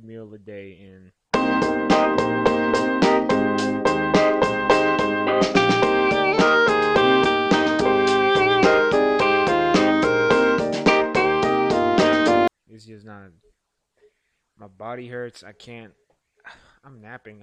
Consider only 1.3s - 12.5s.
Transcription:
<<
  \new Staff \with { instrumentName = "Clean electric guitar" } { \time 4/4 \key c \minor \tempo 4 = 107 r4 <g' bes' ees''>16 r4. r16 <g' bes' ees''>16 r8. | r4 <g' c'' ees''>16 r4. r16 <g' c'' ees''>16 r8. | r4 <g' bes' ees''>16 r4. r16 <g' bes' ees''>16 r8. | r4 <g' c'' ees''>16 r4. r16 <g' c'' ees''>16 r8. |
r4 <g' bes' ees''>16 r4. r16 <g' bes' ees''>16 r8. | }
  \new Staff \with { instrumentName = "Alto saxophone" } { \time 4/4 \key c \minor r1 | r2. r8 g'8~ | g'8.~ g'32 a'32 bes'8 aes'8 g'8 g'8 ees'8 g'8~ | g'4 bes'8 aes'8 g'8 f'8 ees'8 bes'8~ |
bes'8 r8 g'8 g'4 f'8 ees'8 f'8 | }
  \new Staff \with { instrumentName = "Upright piano" } { \time 4/4 \key c \minor << { r1 | r2. c''16 ees''16 f''16 g''16~ | g''16 r2. r8. | r1 |
r1 | } \\ { <bes ees' g' c''>8 <bes ees' g' c''>8 <bes ees' g' c''>8 <bes ees' g' c''>8 <bes ees' g' c''>8 <bes ees' g' c''>8 <bes ees' g' ees''>8 <aes ees' g' c''>8~ | <aes ees' g' c''>8 <aes ees' g' c''>8 <aes ees' g' c''>8 <aes ees' g' c''>8 <aes ees' g' c''>8 <aes ees' g' c''>8 r4 | <bes ees' g' c''>8 <bes ees' g' d''>8 <bes ees' g' c''>8 <bes ees' g' c''>8 <bes ees' g' c''>8 <bes ees' g' bes'>8 <bes ees' g' c''>8 <aes ees' g' bes' c''>8~ | <aes ees' g' bes' c''>8 <aes ees' g' c''>8 <aes ees' g' c''>8 <aes ees' g' d''>8 <aes ees' g' c''>8 <aes ees' g' c''>8 <aes ees' g' c''>8 <aes ees' g' c''>8 |
<bes ees' g' c''>8 <bes ees' g' d''>8 <bes ees' g' c''>8 <bes ees' g' c''>8 <bes ees' g' ees''>8 <bes ees' g' ees''>8 <bes ees' g' c''>8 <bes ees' g' d''>8 | } >> }
  \new Staff \with { instrumentName = "Tonewheel organ" } { \time 4/4 \key c \minor << { <c' g'>1~ | <c' g'>1 | r1 | r1 |
r1 | } \\ { <bes ees'>2.~ <bes ees'>8 <aes ees'>8~ | <aes ees'>1 | r1 | r1 |
r1 | } >> }
  \new Staff \with { instrumentName = "Upright bass" } { \clef bass \time 4/4 \key c \minor c,8 g,,4 bes,,8 g,,8 c4 aes,,8~ | aes,,8 ees,8. r16 bes,,16 c,16 ees,8 aes,4 bes,,8 | c,8 d,8 r8 ees,8 c8 g,,8 g,,8 aes,,8~ | aes,,8 bes,,8 r8 c,8 aes,8 ees,8 aes,,8 bes,,8 |
c,8 d,8 r8 ees,8 c8 g,,8 g,,8 g,,8 | }
  \new DrumStaff \with { instrumentName = "Drums" } \drummode { \time 4/4 <hh bd>8 <hh bd>8 <hh sn>8 <hh bd>8 <hh bd>8 hh8 <hh sn>8 <hh bd>8 | hh8 hh8 <hh sn>8 <hh bd>8 hh8 <hh bd>8 r16 sn16 sn16 sn16 | <hh bd>8 <hh bd>8 <hh sn>8 <hh bd>16 hh16 <hh bd>8 <hh bd>8 <hh sn>16 sn16 <hh bd>8 | hh8 <hh bd>8 <hh sn>8 <hh bd>8 <hh bd>8 <hh bd>8 <hh sn>8 <hh bd>8 |
<hh bd>8 <hh bd>16 <hh sn>16 <hh sn>8 <hh bd>8 <hh bd>8 <hh bd>8 <hh sn>16 sn16 hh8 | }
>>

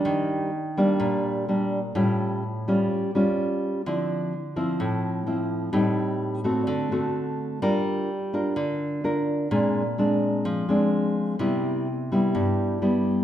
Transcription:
\new Staff \with { instrumentName = "Nylon-string guitar" } { \time 4/4 \key d \minor \tempo 4 = 127 << { <g bes d'>4 r8 <g bes d'>4. <g bes d'>8 r8 | <g cis' f'>4 r8 <g cis' f'>4 <g cis' f'>4. | <f c' e'>4 r8 <f c' e'>4. <f c' e'>4 | <g c' ees'>4. <a c' fis'>4 <a c' fis'>4. |
\key g \minor <d' f' bes'>4 r8 <d' f' bes'>4. <d' f' bes'>4 | <aes c' d'>8 r8 <aes c' d'>4. <aes c' d'>4. | <g b e'>4 r8 <g b e'>4. <g b e'>4 | } \\ { ees2 bes,2 | a,2 r2 | d2 a,2 | a,2 d2 |
g2 d2 | bes,2 f2 | c2 g,2 | } >> }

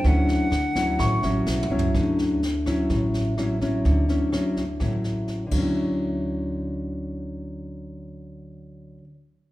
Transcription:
<<
  \new Staff \with { instrumentName = "Grand piano" } { \time 4/4 \key d \major \tempo 4 = 126 r2 cis'''2~ | cis'''8 r2. r8 | r1 | r1 |
r1 | }
  \new Staff \with { instrumentName = "Flute" } { \time 4/4 \key d \major fis''2.~ fis''8 r8 | r1 | r1 | r1 |
r1 | }
  \new Staff \with { instrumentName = "Nylon-string guitar" } { \time 4/4 \key d \major << { <fis cis' e'>4 r8 <fis cis' e'>4 <fis cis' e'>4 <fis cis' e'>8~ | <fis cis' e'>4 r8 <fis cis' e'>4. <fis cis' e'>8 <fis cis' e'>8~ | <fis cis' e'>8 <fis cis' e'>8 <fis cis' e'>8 r8 <fis cis' e'>4. <d fis cis' e'>8~ | <d fis cis' e'>1~ |
<d fis cis' e'>1 | } \\ { d2 a,2 | d2 a,2 | d2 a,4. r8 | r1 |
r1 | } >> }
  \new Staff \with { instrumentName = "Upright bass" } { \clef bass \time 4/4 \key d \major d,4 d,4 a,,8 a,,8 b,,8 cis,8 | d,2 a,,2 | d,2 a,,4. d,8~ | d,1~ |
d,1 | }
  \new DrumStaff \with { instrumentName = "Drums" } \drummode { \time 4/4 <bd sn>8 sn8 <ss sn>8 <bd sn>8 <bd ss sn>8 sn8 \tuplet 3/2 { sn8 toml8 tomfh8 } | <bd ss sn>8 sn8 sn8 <bd ss sn>8 <bd sn>8 sn8 <ss sn>8 <bd sn>8 | <bd sn>8 sn8 <ss sn>8 <bd sn>8 <bd ss sn>8 sn8 sn8 <cymc bd>8 | r4 r4 r4 r4 |
r4 r4 r4 r4 | }
>>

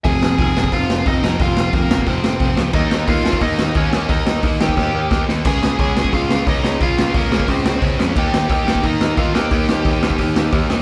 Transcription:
<<
  \new Staff \with { instrumentName = "Lead electric guitar" } { \time 4/4 \key f \minor \tempo 4 = 178 <aes' aes''>4 <aes' aes''>4 <f' f''>4 <ees' ees''>4 | <f' f''>4 <bes bes'>4 <c' c''>8 <c' c''>4 r8 | <ees' ees''>4 <f' f''>4 <ees' ees''>4 <des' des''>4 | <ees' ees''>4 r8 <g' g''>2 r8 |
<aes' aes''>4 <aes' aes''>4 <f' f''>4 <ees' ees''>4 | <f' f''>4 <bes bes'>4 <c' c''>8 <c' c''>4 r8 | <g' g''>4 <g' g''>4 <ees' ees''>4 <f' f''>8 <g' g''>8~ | <g' g''>2.~ <g' g''>8 r8 | }
  \new Staff \with { instrumentName = "Overdriven electric guitar" } { \clef bass \time 4/4 \key f \minor <f, c f>4 <f, c f>8 <f, c f>8 <f, c f>4 <f, c f>8 <f, c f>8 | <f, c f>4 <f, c f>8 <f, c f>8 <f, c f>4 <f, c f>8 <f, c f>8 | <ees bes ees'>4 <ees bes ees'>8 <ees bes ees'>8 <ees bes ees'>4 <ees bes ees'>8 <ees bes ees'>8 | <ees bes ees'>4 <ees bes ees'>8 <ees bes ees'>8 <ees bes ees'>4 <ees bes ees'>8 <ees bes ees'>8 |
<des aes des'>4 <des aes des'>8 <des aes des'>8 <des aes des'>4 <des aes des'>8 <des aes des'>8 | <des aes des'>4 <des aes des'>8 <des aes des'>8 <des aes des'>4 <des aes des'>8 <des aes des'>8 | <ees bes ees'>4 <ees bes ees'>8 <ees bes ees'>8 <ees bes ees'>4 <ees bes ees'>8 <ees bes ees'>8 | <ees bes ees'>4 <ees bes ees'>8 <ees bes ees'>8 <ees bes ees'>4 <ees bes ees'>8 <ees bes ees'>8 | }
  \new Staff \with { instrumentName = "Picked electric bass" } { \clef bass \time 4/4 \key f \minor f,,8 f,,8 f,,8 f,,8 f,,8 f,,8 f,,8 f,,8 | f,,8 f,,8 f,,8 f,,8 f,,8 f,,8 f,,8 des,8 | ees,8 ees,8 ees,8 ees,8 ees,8 ees,8 ees,8 ees,8 | ees,8 ees,8 ees,8 ees,8 ees,8 ees,8 ees,8 ees,8 |
des,8 des,8 des,8 des,8 des,8 des,8 des,8 des,8 | des,8 des,8 des,8 des,8 des,8 des,8 des,8 f,8 | ees,8 ees,8 ees,8 ees,8 ees,8 ees,8 ees,8 ees,8 | ees,8 ees,8 ees,8 ees,8 ees,8 ees,8 ees,8 ees,8 | }
  \new DrumStaff \with { instrumentName = "Drums" } \drummode { \time 4/4 <hho bd>8 sn8 <hho bd>8 sn16 bd16 <hho bd>8 sn8 <hho bd>8 sn8 | <hho bd>8 sn8 <hho bd>8 sn16 bd16 <hho bd>8 sn8 <hho bd>8 sn8 | <cymc bd>8 sn8 <hho bd>8 sn16 bd16 <hho bd>8 sn8 <hho bd>8 sn8 | <hho bd>8 sn8 <hho bd>8 sn16 bd16 <bd sn>4 <bd sn>8 sn8 |
<cymc bd>8 sn8 <hho bd>8 sn16 bd16 <hho bd>8 sn8 <hho bd>8 sn8 | <hho bd>8 sn8 <hho bd>8 sn16 bd16 <hho bd>8 sn8 <hho bd>8 sn8 | <cymc bd>8 sn8 <hho bd>8 sn16 bd16 <hho bd>8 sn8 <hho bd>8 sn8 | <hho bd>8 sn8 <hho bd>8 sn16 bd16 <hho bd>8 sn8 <hho bd>8 sn8 | }
>>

